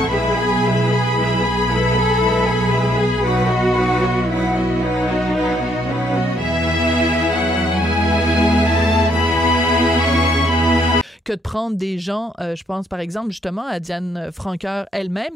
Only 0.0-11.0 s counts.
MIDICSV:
0, 0, Header, 1, 6, 480
1, 0, Start_track
1, 0, Key_signature, 4, "major"
1, 0, Tempo, 1073345
1, 53, Time_signature, 12, 3, 24, 8
1, 533, Tempo, 1038062
1, 2933, Tempo, 937500
1, 3413, Tempo, 906344
1, 5369, End_track
2, 0, Start_track
2, 0, Title_t, "Violin section"
2, 0, Program_c, 0, 48
2, 0, Note_on_c, 0, 85, 96
2, 40, Note_on_c, 0, 83, 93
2, 49, Note_off_c, 0, 85, 0
2, 2199, Note_off_c, 0, 83, 0
2, 2934, Note_on_c, 0, 76, 105
2, 3393, Note_off_c, 0, 76, 0
2, 3416, Note_on_c, 0, 78, 98
2, 3656, Note_off_c, 0, 78, 0
2, 3661, Note_on_c, 0, 80, 96
2, 4139, Note_off_c, 0, 80, 0
2, 4147, Note_on_c, 0, 81, 103
2, 4365, Note_on_c, 0, 83, 99
2, 4378, Note_off_c, 0, 81, 0
2, 4835, Note_off_c, 0, 83, 0
2, 4848, Note_on_c, 0, 85, 99
2, 5089, Note_off_c, 0, 85, 0
2, 5089, Note_on_c, 0, 83, 100
2, 5369, Note_off_c, 0, 83, 0
2, 5369, End_track
3, 0, Start_track
3, 0, Title_t, "Violin section"
3, 0, Program_c, 1, 48
3, 0, Note_on_c, 1, 69, 62
3, 0, Note_on_c, 1, 78, 57
3, 40, Note_on_c, 1, 71, 59
3, 42, Note_on_c, 1, 76, 61
3, 46, Note_off_c, 1, 69, 0
3, 46, Note_off_c, 1, 78, 0
3, 159, Note_off_c, 1, 71, 0
3, 160, Note_off_c, 1, 76, 0
3, 166, Note_on_c, 1, 80, 63
3, 167, Note_on_c, 1, 68, 67
3, 284, Note_on_c, 1, 71, 59
3, 288, Note_on_c, 1, 76, 62
3, 291, Note_off_c, 1, 80, 0
3, 292, Note_off_c, 1, 68, 0
3, 409, Note_on_c, 1, 68, 59
3, 409, Note_on_c, 1, 80, 54
3, 410, Note_off_c, 1, 71, 0
3, 412, Note_off_c, 1, 76, 0
3, 529, Note_on_c, 1, 76, 62
3, 530, Note_off_c, 1, 68, 0
3, 530, Note_off_c, 1, 80, 0
3, 530, Note_on_c, 1, 71, 55
3, 643, Note_off_c, 1, 76, 0
3, 644, Note_off_c, 1, 71, 0
3, 646, Note_on_c, 1, 80, 57
3, 648, Note_on_c, 1, 68, 58
3, 768, Note_on_c, 1, 76, 60
3, 769, Note_on_c, 1, 71, 60
3, 770, Note_off_c, 1, 68, 0
3, 770, Note_off_c, 1, 80, 0
3, 881, Note_on_c, 1, 68, 63
3, 882, Note_on_c, 1, 80, 52
3, 890, Note_off_c, 1, 71, 0
3, 890, Note_off_c, 1, 76, 0
3, 995, Note_on_c, 1, 71, 60
3, 999, Note_on_c, 1, 76, 62
3, 1005, Note_off_c, 1, 68, 0
3, 1006, Note_off_c, 1, 80, 0
3, 1113, Note_off_c, 1, 71, 0
3, 1115, Note_off_c, 1, 76, 0
3, 1119, Note_on_c, 1, 68, 57
3, 1119, Note_on_c, 1, 80, 53
3, 1233, Note_on_c, 1, 76, 61
3, 1234, Note_on_c, 1, 71, 61
3, 1242, Note_off_c, 1, 68, 0
3, 1243, Note_off_c, 1, 80, 0
3, 1359, Note_off_c, 1, 76, 0
3, 1359, Note_on_c, 1, 68, 56
3, 1360, Note_off_c, 1, 71, 0
3, 1361, Note_on_c, 1, 80, 56
3, 1476, Note_on_c, 1, 71, 67
3, 1478, Note_on_c, 1, 78, 66
3, 1482, Note_off_c, 1, 68, 0
3, 1483, Note_off_c, 1, 80, 0
3, 1591, Note_off_c, 1, 71, 0
3, 1593, Note_off_c, 1, 78, 0
3, 1594, Note_on_c, 1, 66, 57
3, 1595, Note_on_c, 1, 75, 54
3, 1714, Note_on_c, 1, 78, 65
3, 1717, Note_on_c, 1, 71, 69
3, 1719, Note_off_c, 1, 66, 0
3, 1720, Note_off_c, 1, 75, 0
3, 1838, Note_on_c, 1, 66, 57
3, 1839, Note_off_c, 1, 78, 0
3, 1840, Note_off_c, 1, 71, 0
3, 1841, Note_on_c, 1, 75, 56
3, 1962, Note_off_c, 1, 66, 0
3, 1963, Note_off_c, 1, 75, 0
3, 1969, Note_on_c, 1, 71, 60
3, 1973, Note_on_c, 1, 78, 65
3, 2079, Note_off_c, 1, 71, 0
3, 2081, Note_off_c, 1, 78, 0
3, 2083, Note_on_c, 1, 66, 52
3, 2086, Note_on_c, 1, 75, 55
3, 2205, Note_off_c, 1, 66, 0
3, 2205, Note_on_c, 1, 78, 59
3, 2206, Note_on_c, 1, 71, 64
3, 2207, Note_off_c, 1, 75, 0
3, 2327, Note_off_c, 1, 78, 0
3, 2328, Note_off_c, 1, 71, 0
3, 2335, Note_on_c, 1, 66, 56
3, 2338, Note_on_c, 1, 75, 58
3, 2453, Note_off_c, 1, 66, 0
3, 2455, Note_off_c, 1, 75, 0
3, 2457, Note_on_c, 1, 71, 62
3, 2459, Note_on_c, 1, 78, 55
3, 2568, Note_off_c, 1, 71, 0
3, 2569, Note_off_c, 1, 78, 0
3, 2584, Note_on_c, 1, 75, 58
3, 2586, Note_on_c, 1, 66, 61
3, 2703, Note_off_c, 1, 75, 0
3, 2704, Note_off_c, 1, 66, 0
3, 2710, Note_on_c, 1, 78, 54
3, 2711, Note_on_c, 1, 71, 57
3, 2825, Note_off_c, 1, 78, 0
3, 2826, Note_off_c, 1, 71, 0
3, 2831, Note_on_c, 1, 66, 60
3, 2835, Note_on_c, 1, 75, 64
3, 2940, Note_off_c, 1, 66, 0
3, 2942, Note_off_c, 1, 75, 0
3, 2942, Note_on_c, 1, 76, 75
3, 2945, Note_on_c, 1, 68, 71
3, 3638, Note_off_c, 1, 76, 0
3, 3639, Note_off_c, 1, 68, 0
3, 3670, Note_on_c, 1, 76, 79
3, 3674, Note_on_c, 1, 68, 77
3, 4365, Note_off_c, 1, 76, 0
3, 4367, Note_off_c, 1, 68, 0
3, 4378, Note_on_c, 1, 76, 82
3, 4379, Note_on_c, 1, 68, 92
3, 5078, Note_off_c, 1, 68, 0
3, 5078, Note_off_c, 1, 76, 0
3, 5096, Note_on_c, 1, 76, 74
3, 5100, Note_on_c, 1, 68, 84
3, 5369, Note_off_c, 1, 68, 0
3, 5369, Note_off_c, 1, 76, 0
3, 5369, End_track
4, 0, Start_track
4, 0, Title_t, "Viola section"
4, 0, Program_c, 2, 48
4, 0, Note_on_c, 2, 60, 63
4, 0, Note_on_c, 2, 64, 61
4, 48, Note_off_c, 2, 64, 0
4, 51, Note_off_c, 2, 60, 0
4, 54, Note_on_c, 2, 56, 63
4, 54, Note_on_c, 2, 64, 65
4, 166, Note_off_c, 2, 56, 0
4, 166, Note_off_c, 2, 64, 0
4, 172, Note_on_c, 2, 59, 58
4, 174, Note_on_c, 2, 68, 58
4, 287, Note_on_c, 2, 56, 59
4, 290, Note_on_c, 2, 64, 55
4, 294, Note_off_c, 2, 59, 0
4, 295, Note_off_c, 2, 68, 0
4, 405, Note_on_c, 2, 59, 62
4, 405, Note_on_c, 2, 68, 62
4, 411, Note_off_c, 2, 56, 0
4, 412, Note_off_c, 2, 64, 0
4, 525, Note_on_c, 2, 56, 55
4, 528, Note_off_c, 2, 59, 0
4, 528, Note_off_c, 2, 68, 0
4, 529, Note_on_c, 2, 64, 55
4, 641, Note_off_c, 2, 56, 0
4, 643, Note_off_c, 2, 64, 0
4, 644, Note_on_c, 2, 68, 55
4, 645, Note_on_c, 2, 59, 61
4, 769, Note_off_c, 2, 59, 0
4, 769, Note_off_c, 2, 68, 0
4, 769, Note_on_c, 2, 56, 58
4, 772, Note_on_c, 2, 64, 63
4, 889, Note_on_c, 2, 59, 53
4, 890, Note_off_c, 2, 56, 0
4, 891, Note_off_c, 2, 64, 0
4, 891, Note_on_c, 2, 68, 53
4, 1005, Note_on_c, 2, 56, 59
4, 1006, Note_on_c, 2, 64, 53
4, 1009, Note_off_c, 2, 59, 0
4, 1011, Note_off_c, 2, 68, 0
4, 1118, Note_off_c, 2, 56, 0
4, 1118, Note_off_c, 2, 64, 0
4, 1124, Note_on_c, 2, 59, 53
4, 1126, Note_on_c, 2, 68, 56
4, 1245, Note_off_c, 2, 59, 0
4, 1245, Note_on_c, 2, 64, 54
4, 1246, Note_off_c, 2, 68, 0
4, 1246, Note_on_c, 2, 56, 59
4, 1358, Note_on_c, 2, 68, 56
4, 1361, Note_on_c, 2, 59, 53
4, 1365, Note_off_c, 2, 64, 0
4, 1366, Note_off_c, 2, 56, 0
4, 1481, Note_off_c, 2, 68, 0
4, 1481, Note_on_c, 2, 54, 50
4, 1483, Note_off_c, 2, 59, 0
4, 1485, Note_on_c, 2, 63, 53
4, 1594, Note_off_c, 2, 54, 0
4, 1597, Note_off_c, 2, 63, 0
4, 1598, Note_on_c, 2, 66, 56
4, 1601, Note_on_c, 2, 59, 53
4, 1720, Note_on_c, 2, 54, 59
4, 1721, Note_off_c, 2, 66, 0
4, 1722, Note_off_c, 2, 59, 0
4, 1723, Note_on_c, 2, 63, 63
4, 1842, Note_off_c, 2, 54, 0
4, 1842, Note_on_c, 2, 66, 64
4, 1843, Note_off_c, 2, 63, 0
4, 1845, Note_on_c, 2, 59, 64
4, 1963, Note_off_c, 2, 66, 0
4, 1965, Note_off_c, 2, 59, 0
4, 1971, Note_on_c, 2, 63, 52
4, 1973, Note_on_c, 2, 54, 60
4, 2080, Note_off_c, 2, 63, 0
4, 2081, Note_off_c, 2, 54, 0
4, 2090, Note_on_c, 2, 59, 56
4, 2091, Note_on_c, 2, 66, 55
4, 2209, Note_off_c, 2, 59, 0
4, 2209, Note_off_c, 2, 66, 0
4, 2210, Note_on_c, 2, 54, 65
4, 2210, Note_on_c, 2, 63, 64
4, 2330, Note_off_c, 2, 54, 0
4, 2330, Note_off_c, 2, 63, 0
4, 2341, Note_on_c, 2, 59, 55
4, 2341, Note_on_c, 2, 66, 57
4, 2456, Note_off_c, 2, 59, 0
4, 2457, Note_off_c, 2, 66, 0
4, 2459, Note_on_c, 2, 54, 65
4, 2460, Note_on_c, 2, 63, 61
4, 2569, Note_off_c, 2, 54, 0
4, 2570, Note_off_c, 2, 63, 0
4, 2573, Note_on_c, 2, 59, 55
4, 2574, Note_on_c, 2, 66, 54
4, 2697, Note_off_c, 2, 59, 0
4, 2698, Note_off_c, 2, 66, 0
4, 2701, Note_on_c, 2, 54, 61
4, 2701, Note_on_c, 2, 63, 62
4, 2821, Note_off_c, 2, 54, 0
4, 2821, Note_off_c, 2, 63, 0
4, 2824, Note_on_c, 2, 59, 59
4, 2825, Note_on_c, 2, 66, 60
4, 2933, Note_off_c, 2, 59, 0
4, 2936, Note_off_c, 2, 66, 0
4, 2938, Note_on_c, 2, 64, 76
4, 2939, Note_on_c, 2, 59, 68
4, 3636, Note_off_c, 2, 59, 0
4, 3636, Note_off_c, 2, 64, 0
4, 3656, Note_on_c, 2, 59, 71
4, 3658, Note_on_c, 2, 64, 72
4, 4359, Note_off_c, 2, 59, 0
4, 4359, Note_off_c, 2, 64, 0
4, 4374, Note_on_c, 2, 64, 73
4, 4376, Note_on_c, 2, 59, 68
4, 5076, Note_off_c, 2, 64, 0
4, 5077, Note_off_c, 2, 59, 0
4, 5089, Note_on_c, 2, 59, 77
4, 5090, Note_on_c, 2, 64, 75
4, 5369, Note_off_c, 2, 59, 0
4, 5369, Note_off_c, 2, 64, 0
4, 5369, End_track
5, 0, Start_track
5, 0, Title_t, "Cello section"
5, 0, Program_c, 3, 48
5, 0, Note_on_c, 3, 69, 99
5, 48, Note_on_c, 3, 68, 68
5, 49, Note_off_c, 3, 69, 0
5, 709, Note_off_c, 3, 68, 0
5, 762, Note_on_c, 3, 69, 85
5, 1223, Note_off_c, 3, 69, 0
5, 1238, Note_on_c, 3, 68, 74
5, 1476, Note_on_c, 3, 66, 86
5, 1481, Note_off_c, 3, 68, 0
5, 1956, Note_on_c, 3, 64, 72
5, 1960, Note_off_c, 3, 66, 0
5, 2199, Note_on_c, 3, 63, 85
5, 2202, Note_off_c, 3, 64, 0
5, 2693, Note_off_c, 3, 63, 0
5, 2694, Note_on_c, 3, 61, 68
5, 2927, Note_off_c, 3, 61, 0
5, 2930, Note_on_c, 3, 52, 78
5, 3391, Note_off_c, 3, 52, 0
5, 3413, Note_on_c, 3, 54, 77
5, 3649, Note_off_c, 3, 54, 0
5, 3656, Note_on_c, 3, 56, 76
5, 4137, Note_off_c, 3, 56, 0
5, 4139, Note_on_c, 3, 57, 81
5, 4373, Note_off_c, 3, 57, 0
5, 4376, Note_on_c, 3, 59, 96
5, 4850, Note_off_c, 3, 59, 0
5, 4853, Note_on_c, 3, 61, 85
5, 5086, Note_on_c, 3, 59, 93
5, 5091, Note_off_c, 3, 61, 0
5, 5369, Note_off_c, 3, 59, 0
5, 5369, End_track
6, 0, Start_track
6, 0, Title_t, "Double bass section"
6, 0, Program_c, 4, 48
6, 0, Note_on_c, 4, 33, 94
6, 52, Note_off_c, 4, 33, 0
6, 53, Note_on_c, 4, 35, 73
6, 2816, Note_off_c, 4, 35, 0
6, 2938, Note_on_c, 4, 40, 73
6, 5369, Note_off_c, 4, 40, 0
6, 5369, End_track
0, 0, End_of_file